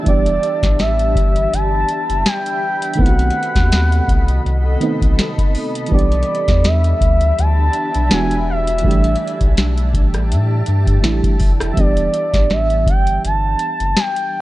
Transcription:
Already playing: ambient pad D4 G4 E5
0.03 sub bass E1, fm electric piano E3 G3 B3, ambient pad B5, kick, closed hi-hat
0.07 fm electric piano D4 G4, soft synth lead D5
0.26 closed hi-hat
0.43 closed hi-hat
0.63 sub bass A1, kick, snare, closed hi-hat
0.79 soft synth lead E5, snare, closed hi-hat
1.00 closed hi-hat
1.16 sub bass G1, kick, closed hi-hat
1.36 closed hi-hat
1.53 sub bass G1, soft synth lead A5, closed hi-hat
1.88 closed hi-hat
2.09 sub bass F#1, closed hi-hat
2.26 soft synth lead G5, snare, closed hi-hat
2.46 closed hi-hat
2.82 closed hi-hat
2.94 fm electric piano D#3 A3, closed hi-hat
2.99 sub bass B1, ambient pad C3 A4 D#5, fm electric piano B3 C4 E4, soft synth lead F#5, kick
3.06 fm electric piano F#4, closed hi-hat
3.19 closed hi-hat
3.30 closed hi-hat
3.43 closed hi-hat
3.55 sub bass D#2, kick, snare, closed hi-hat
3.72 snare, closed hi-hat
3.92 closed hi-hat
4.08 sub bass C2, kick, closed hi-hat
4.28 closed hi-hat
4.46 sub bass C2, closed hi-hat
4.80 fm electric piano D#3 A3 B3 C4 D#4, closed hi-hat
5.02 sub bass B1, kick, closed hi-hat
5.19 snare, closed hi-hat
5.38 kick, closed hi-hat
5.55 open hi-hat
5.75 closed hi-hat
5.87 fm electric piano E3 G3, closed hi-hat
5.91 sub bass B1, fm electric piano B3 D4 G4, ambient pad D4 G4 E5, soft synth lead D5, kick
5.99 closed hi-hat
6.12 closed hi-hat
6.23 closed hi-hat
6.35 closed hi-hat
6.48 sub bass E2, kick, snare, closed hi-hat
6.64 soft synth lead E5, snare, closed hi-hat
6.84 closed hi-hat
7.01 sub bass D2, kick, closed hi-hat
7.21 closed hi-hat
7.39 sub bass D2, soft synth lead A5, closed hi-hat
7.73 closed hi-hat
7.95 sub bass B1, closed hi-hat
8.10 sub bass E1, fm electric piano E3 G#3 B3 D4 F#4, soft synth lead G#5, snare, closed hi-hat
8.31 closed hi-hat
8.50 soft synth lead E5
8.67 closed hi-hat
8.79 fm electric piano E3, closed hi-hat
8.83 sub bass A1, fm electric piano G3 A3 D4, ambient pad G4 A5, kick
8.88 fm electric piano G4, closed hi-hat
9.04 closed hi-hat
9.16 closed hi-hat
9.27 closed hi-hat
9.41 sub bass B1, kick, closed hi-hat
9.57 snare, closed hi-hat
9.77 closed hi-hat
9.94 sub bass A1, kick, closed hi-hat
10.14 cross-stick, closed hi-hat
10.32 sub bass A2, closed hi-hat
10.66 sub bass G2, closed hi-hat
10.87 kick, closed hi-hat
11.02 sub bass A1, fm electric piano E3 G3 A3 D4 E4, snare, closed hi-hat
11.24 kick, closed hi-hat
11.40 sub bass F1, kick, open hi-hat
11.60 cross-stick, closed hi-hat
11.72 fm electric piano E3 G3, soft synth lead E5
11.77 sub bass E1, fm electric piano B3 D4 G4, soft synth lead D5, kick, closed hi-hat
11.97 closed hi-hat
12.14 closed hi-hat
12.34 sub bass A1, kick, snare, closed hi-hat
12.50 soft synth lead E5, snare, closed hi-hat
12.70 closed hi-hat
12.86 sub bass G1, soft synth lead G5, kick, closed hi-hat
13.07 closed hi-hat
13.24 sub bass G1, soft synth lead A5, closed hi-hat
13.59 closed hi-hat
13.80 sub bass F#1, closed hi-hat
13.97 soft synth lead G5, snare, closed hi-hat
14.17 closed hi-hat

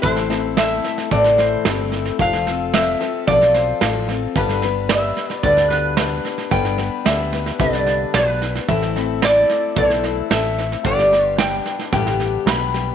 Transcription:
0.02 analog synth bass A1, steel-string acoustic guitar A2 E3 A3 C4 E4 A4, resonator guitar played with a steel bar C5, kick, snare
0.16 snare
0.30 steel-string acoustic guitar A3 C4 E4 A4, snare
0.57 steel-string acoustic guitar A3 C4 E4 A4, resonator guitar played with a steel bar E5, snare, hi-hat pedal
0.84 snare
0.98 snare
1.11 analog synth bass A1, steel-string acoustic guitar A2 E3 A3 C4 E4 A4, resonator guitar played with a steel bar D5, kick, snare
1.24 snare
1.38 resonator guitar played with a steel bar C5, snare
1.65 analog synth bass G1, steel-string acoustic guitar A3 C4 E4 A4, snare, hi-hat pedal
1.92 snare
2.06 snare
2.19 analog synth bass F1, steel-string acoustic guitar F3 C4 F4 A4, resonator guitar played with a steel bar F5, kick, snare
2.33 snare
2.47 steel-string acoustic guitar C4 F4 A4, snare
2.74 steel-string acoustic guitar F3 C4 F4 A4, resonator guitar played with a steel bar E5, snare, hi-hat pedal
2.99 steel-string acoustic guitar C4 F4 A4, snare
3.27 analog synth bass B1, steel-string acoustic guitar F3 C4 F4 A4, resonator guitar played with a steel bar D5, kick, snare
3.42 snare
3.54 resonator guitar played with a steel bar C5, snare
3.81 analog synth bass A1, steel-string acoustic guitar F3 C4 F4 A4, snare, hi-hat pedal
4.08 steel-string acoustic guitar C4 F4 A4, snare
4.35 analog synth bass G1, steel-string acoustic guitar G2 D3 G3 B3 D4 B4, resonator guitar played with a steel bar B4, kick, snare
4.49 snare
4.62 steel-string acoustic guitar G3 B3 D4 B4, snare
4.89 steel-string acoustic guitar G3 B3 D4 B4, resonator guitar played with a steel bar E5, snare, hi-hat pedal
5.17 snare
5.30 resonator guitar played with a steel bar D5, snare
5.43 analog synth bass D2, steel-string acoustic guitar G2 D3 G3 B3 D4 B4, resonator guitar played with a steel bar D5, kick, snare
5.57 snare
5.70 resonator guitar played with a steel bar B4, snare
5.97 steel-string acoustic guitar G3 B3 D4 B4, snare, hi-hat pedal
6.25 snare
6.38 snare
6.51 analog synth bass G1, steel-string acoustic guitar G2 D3 G3 B3 D4 B4, resonator guitar played with a steel bar G5, kick, snare
6.65 snare
6.78 steel-string acoustic guitar G3 B3 D4 B4, snare
7.05 analog synth bass D2, steel-string acoustic guitar G3 B3 D4 B4, resonator guitar played with a steel bar E5, snare, hi-hat pedal
7.33 steel-string acoustic guitar G3 B3 D4 B4, snare
7.46 snare
7.59 analog synth bass C2, steel-string acoustic guitar G2 D3 G3 B3 D4 B4, resonator guitar played with a steel bar D5, kick, snare
7.73 snare
7.87 snare
8.14 analog synth bass B1, steel-string acoustic guitar G3 B3 D4 B4, resonator guitar played with a steel bar B4, snare, hi-hat pedal
8.42 snare
8.55 snare
8.68 analog synth bass A1, steel-string acoustic guitar A2 E3 A3 C4 E4 A4, resonator guitar played with a steel bar E5, kick, snare
8.82 snare
8.95 steel-string acoustic guitar A3 C4 E4 A4, snare
9.21 steel-string acoustic guitar A3 C4 E4 A4, resonator guitar played with a steel bar D5, snare, hi-hat pedal
9.50 snare
9.76 analog synth bass B1, steel-string acoustic guitar A2 E3 A3 C4 E4 A4, resonator guitar played with a steel bar C5, kick, snare
9.90 snare
10.04 snare
10.30 analog synth bass A1, steel-string acoustic guitar A3 C4 E4 A4, resonator guitar played with a steel bar E5, snare, hi-hat pedal
10.58 snare
10.72 snare
10.84 analog synth bass G1, steel-string acoustic guitar G2 D3 G3 B3 D4 G4, resonator guitar played with a steel bar D5, kick, snare
10.99 snare
11.11 steel-string acoustic guitar G3 B3 D4 G4, snare
11.38 steel-string acoustic guitar G3 B3 D4 G4, resonator guitar played with a steel bar G5, snare, hi-hat pedal
11.66 snare
11.79 snare
11.92 analog synth bass A1, steel-string acoustic guitar G2 D3 G3 B3 D4 G4, resonator guitar played with a steel bar G5, kick, snare
12.07 snare
12.20 snare
12.46 analog synth bass B1, steel-string acoustic guitar G3 B3 D4 G4, resonator guitar played with a steel bar B5, snare, hi-hat pedal
12.74 steel-string acoustic guitar G3 B3 D4 G4, snare

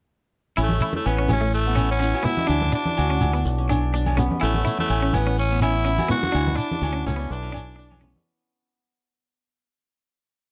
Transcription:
0.57 fingered electric bass A1, qanun C#4, clean electric guitar E4, low agogo, shekere
0.63 tenor saxophone A3
0.69 high conga
0.81 qanun E4, clean electric guitar E4, shekere
0.93 tenor saxophone A3, high conga
1.05 fingered electric bass A1, tenor saxophone B3, qanun C#4, low agogo, shekere
1.18 clean electric guitar C#4
1.28 fingered electric bass A1, qanun C#4, high conga, low conga, low agogo, shekere
1.32 tenor saxophone C#4
1.41 clean electric guitar A3
1.53 tenor saxophone A3, shekere
1.66 qanun B3
1.76 clean electric guitar C#4, qanun C#4, low agogo, shekere
1.91 tenor saxophone C#4
2.00 clean electric guitar C#4, qanun E4, shekere
2.14 qanun F#4, low agogo
2.23 clean electric guitar B3, tenor saxophone E4, qanun E4, low conga, shekere
2.37 qanun F#4, high conga, shekere
2.47 fingered electric bass D2, clean electric guitar D4, tenor saxophone D4, qanun E4, low agogo, shekere
2.62 high conga
2.72 clean electric guitar D4, qanun D4, tenor saxophone D4, shekere
2.86 high conga
2.98 fingered electric bass D2, qanun F#4, low agogo, shekere
3.10 clean electric guitar C#4
3.21 fingered electric bass D2, high conga, low conga, low agogo, shekere
3.33 clean electric guitar B3, qanun D4
3.45 fingered electric bass B1, shekere
3.58 qanun C#4
3.69 clean electric guitar D4, qanun D4, low agogo, shekere
3.94 clean electric guitar D4, qanun D4, shekere
4.06 qanun C#4, high conga, low agogo
4.17 qanun B3, clean electric guitar C#4, low conga, shekere
4.31 high conga
4.40 fingered electric bass A1, tenor saxophone A3, qanun C#4, clean electric guitar E4, low agogo, shekere
4.54 high conga
4.65 clean electric guitar E4, qanun E4, shekere
4.79 tenor saxophone A3, high conga
4.89 fingered electric bass A1, qanun C#4, low agogo, shekere
5.02 clean electric guitar C#4
5.13 fingered electric bass A1, tenor saxophone B3, qanun C#4, high conga, low conga, low agogo, shekere
5.27 clean electric guitar C#4
5.38 tenor saxophone C#4, shekere
5.51 qanun B3
5.61 clean electric guitar C#4, qanun C#4, tenor saxophone E4, low agogo, shekere
5.85 clean electric guitar C#4, qanun E4, shekere
5.98 qanun F#4, high conga, low agogo
6.08 clean electric guitar B3, qanun E4, tenor saxophone F#4, low conga, shekere
6.22 qanun F#4, high conga, shekere
6.32 fingered electric bass D2, clean electric guitar D4, qanun E4, low agogo, shekere
6.47 high conga
6.56 clean electric guitar D4, qanun D4, tenor saxophone D4, shekere
6.71 high conga, shekere
6.82 fingered electric bass D2, qanun F#4, low conga, low agogo, shekere
6.93 clean electric guitar C#4
7.06 fingered electric bass C#2, tenor saxophone C#4, qanun E4, high conga, low conga, low agogo, shekere
7.16 clean electric guitar B3, qanun D4
7.21 shekere
7.31 fingered electric bass B1, tenor saxophone D4, shekere
7.43 qanun C#4
7.52 clean electric guitar D4, qanun D4, low agogo, shekere
7.70 shekere
7.76 clean electric guitar D4, qanun D4
7.81 shekere
7.90 qanun C#4, high conga, low agogo
8.01 qanun B3, clean electric guitar C#4, low conga
8.16 high conga, shekere

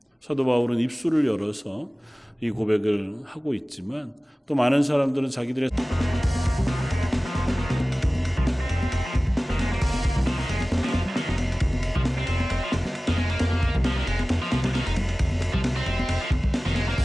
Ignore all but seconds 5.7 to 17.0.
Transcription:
5.77 snare, ride
5.90 analog synth bass F1, distorted electric guitar D#3, snare
6.00 distorted electric guitar G#3, snare, ride, high conga
6.13 distorted electric guitar A#3, snare
6.23 analog synth bass F1, kick, open hi-hat
6.35 high conga
6.46 kick, ride
6.58 analog synth bass C2, kick, low conga
6.67 distorted electric guitar F3, snare, ride, high conga
6.81 distorted electric guitar D#3, snare
6.91 analog synth bass F1, distorted electric guitar G#3, ride
7.02 ride, high conga
7.13 analog synth bass F1, snare, ride
7.24 distorted electric guitar F3, snare
7.35 analog synth bass F1, distorted electric guitar F3, snare, ride, high conga
7.47 snare, ride, low conga
7.58 distorted electric guitar D#3, snare
7.70 analog synth bass C2, distorted electric guitar D#4, snare, ride
7.80 high conga
7.92 ride
8.02 analog synth bass F1, kick, ride
8.15 high conga
8.25 ride
8.37 analog synth bass C2, distorted electric guitar F3, kick, low conga
8.47 snare, ride, high conga
8.60 distorted electric guitar C4
8.69 analog synth bass F1, ride
8.83 high conga
8.92 analog synth bass F1, ride
9.05 distorted electric guitar F3
9.13 analog synth bass F1, kick, ride, high conga
9.27 kick, low conga
9.37 snare, ride
9.49 analog synth bass F1, distorted electric guitar D#3, snare
9.59 distorted electric guitar G#3, snare, ride, high conga
9.72 distorted electric guitar A#3, snare
9.81 analog synth bass F1, kick, open hi-hat
9.94 high conga
10.04 kick, ride
10.16 analog synth bass C2, kick, low conga
10.27 distorted electric guitar F3, snare, ride, high conga
10.39 distorted electric guitar D#3, snare
10.49 analog synth bass F1, distorted electric guitar G#3, ride
10.60 ride, high conga
10.71 analog synth bass F1, snare, ride
10.78 snare, ride
10.84 distorted electric guitar F3, snare, ride
10.88 snare, ride
10.93 analog synth bass F1, distorted electric guitar F3, snare, ride, high conga
11.05 low conga
11.16 distorted electric guitar D#3, snare, ride
11.28 analog synth bass F1, distorted electric guitar D#4, snare
11.38 ride, high conga
11.52 ride
11.60 analog synth bass F1, kick, ride
11.73 high conga
11.83 ride
11.96 analog synth bass C2, distorted electric guitar F3, kick, low conga
12.05 snare, ride, high conga
12.18 distorted electric guitar C4
12.27 analog synth bass F1, ride
12.40 high conga
12.50 analog synth bass F1, ride
12.63 distorted electric guitar F3
12.72 analog synth bass F1, snare, ride, high conga
12.85 snare, low conga
12.95 ride
13.07 analog synth bass F1, distorted electric guitar D#3, snare, ride
13.17 distorted electric guitar G#3, snare, high conga
13.30 distorted electric guitar A#3, ride
13.39 analog synth bass F1, snare, ride
13.53 high conga
13.62 kick, ride
13.74 analog synth bass C2, kick, low conga
13.84 distorted electric guitar F3, snare, ride, high conga
13.98 distorted electric guitar D#3, snare
14.07 analog synth bass F1, distorted electric guitar G#3, ride
14.19 ride, high conga
14.29 analog synth bass F1, snare, ride
14.42 distorted electric guitar F3, snare
14.52 analog synth bass C2, distorted electric guitar F3, snare, ride, high conga
14.64 snare, ride, low conga
14.74 distorted electric guitar D#3, snare, ride
14.86 analog synth bass F1, distorted electric guitar D#4, ride
14.96 ride, high conga, low conga
15.08 ride
15.19 analog synth bass F1, kick, ride
15.31 high conga
15.40 ride, high bongo
15.54 analog synth bass C2, distorted electric guitar F3, kick, low conga
15.64 snare, ride, high conga
15.76 distorted electric guitar C4
15.86 analog synth bass F1, ride
15.99 high conga
16.08 analog synth bass F1, ride
16.21 distorted electric guitar F3
16.30 analog synth bass F1, kick, ride, high conga
16.43 kick, low conga
16.54 snare, ride
16.65 analog synth bass F1, distorted electric guitar D#3, snare
16.75 distorted electric guitar G#3, snare, ride, high conga
16.88 distorted electric guitar A#3, snare
16.98 analog synth bass F1, kick, open hi-hat

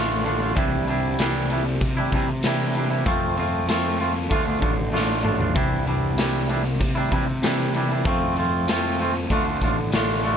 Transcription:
Already playing: picked electric bass A1, clean electric guitar D3 A3 D4 F4
0.24 clean electric guitar D3 A3 D4 F4, closed hi-hat
0.40 clean electric guitar A3 D4 F4
0.55 picked electric bass C2, clean electric guitar C3 E3 G3 D4 E4, kick, closed hi-hat
0.87 clean electric guitar E3 G3 D4 E4, closed hi-hat
1.19 clean electric guitar C3 E3 G3 D4 E4, snare, closed hi-hat, tambourine
1.50 clean electric guitar E3 G3 D4 E4, closed hi-hat
1.66 muted clean electric guitar stroke
1.81 picked electric bass C3, kick, closed hi-hat
1.97 clean electric guitar G3 D4 E4
2.12 picked electric bass C3, clean electric guitar E3 G3 D4, kick, closed hi-hat
2.16 clean electric guitar E4
2.30 muted clean electric guitar stroke
2.43 clean electric guitar C3 E3 G3 D4 E4, snare, closed hi-hat, tambourine
2.74 clean electric guitar E3 G3 D4 E4, closed hi-hat
2.90 clean electric guitar G3 D4 E4
3.05 picked electric bass F2, clean electric guitar F3 A3 C4 F4, kick, closed hi-hat
3.37 clean electric guitar F3 A3 C4 F4, closed hi-hat
3.67 clean electric guitar F3 A3 C4 F4, snare, closed hi-hat, tambourine
3.99 clean electric guitar F3 A3 C4 F4, closed hi-hat
4.15 muted clean electric guitar stroke
4.29 picked electric bass D2, clean electric guitar D3 A3 D4 F4, kick, closed hi-hat
4.45 clean electric guitar A3 D4 F4
4.60 picked electric bass A1, clean electric guitar D3 A3 D4 F4, kick, closed hi-hat
4.76 muted clean electric guitar stroke
4.91 clean electric guitar D3 A3 D4 F4, snare
5.22 clean electric guitar D3 A3 D4 F4, mid tom
5.38 clean electric guitar A3 D4 F4, floor tom
5.54 picked electric bass C2, clean electric guitar C3 E3 G3 D4 E4, kick, closed hi-hat
5.85 clean electric guitar E3 G3 D4 E4, closed hi-hat
6.17 clean electric guitar C3 E3 G3 D4 E4, snare, closed hi-hat, tambourine
6.49 clean electric guitar E3 G3 D4 E4, closed hi-hat
6.64 muted clean electric guitar stroke
6.80 picked electric bass C3, kick, closed hi-hat
6.95 clean electric guitar G3 D4 E4
7.11 picked electric bass C3, clean electric guitar E3 G3 D4 E4, kick, closed hi-hat
7.27 muted clean electric guitar stroke
7.42 clean electric guitar C3 E3 G3 D4 E4, snare, closed hi-hat, tambourine
7.74 clean electric guitar E3 G3 D4 E4, closed hi-hat
7.90 clean electric guitar G3 D4 E4
8.05 picked electric bass F2, clean electric guitar F3 A3 C4 F4, kick, closed hi-hat
8.36 clean electric guitar F3 A3 C4 F4, closed hi-hat
8.68 clean electric guitar F3 A3 C4 F4, snare, closed hi-hat, tambourine
8.99 clean electric guitar F3 A3 C4 F4, closed hi-hat
9.16 muted clean electric guitar stroke
9.30 picked electric bass D2, clean electric guitar D3 A3 D4 F4, kick, closed hi-hat
9.46 clean electric guitar A3 D4 F4
9.62 picked electric bass A1, clean electric guitar D3 A3 D4 F4, kick, closed hi-hat
9.78 muted clean electric guitar stroke
9.92 clean electric guitar D3 A3 D4 F4, snare, closed hi-hat, tambourine
10.23 clean electric guitar D3 A3 D4 F4, closed hi-hat

